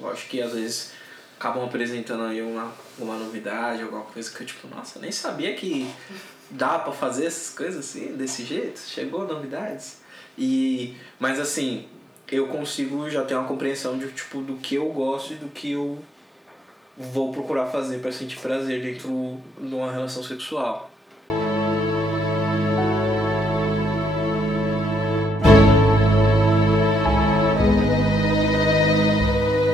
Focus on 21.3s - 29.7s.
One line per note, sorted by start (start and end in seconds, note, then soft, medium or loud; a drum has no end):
21.30 25.21 G#1 soft
21.30 25.21 G#2 soft
21.30 25.21 E4 soft
21.30 25.21 A4 soft
21.30 25.21 C#5 soft
22.78 25.42 F#4 soft
22.78 25.41 F#5 soft
25.44 29.69 G#1 medium
25.44 29.69 G#2 medium
25.44 25.95 C#4 medium
25.44 27.55 E4 medium
25.44 27.55 A4 medium
25.44 25.95 A4 medium
25.44 27.55 C#5 medium
25.44 taiko medium
25.44 impact medium
27.05 29.73 G#5 soft
27.05 taiko medium
27.59 28.01 G#3 soft
27.59 28.02 B3 soft
27.59 29.70 D#4 soft
27.59 29.73 B4 soft
27.59 29.69 D#5 soft
27.59 taiko medium
29.20 taiko medium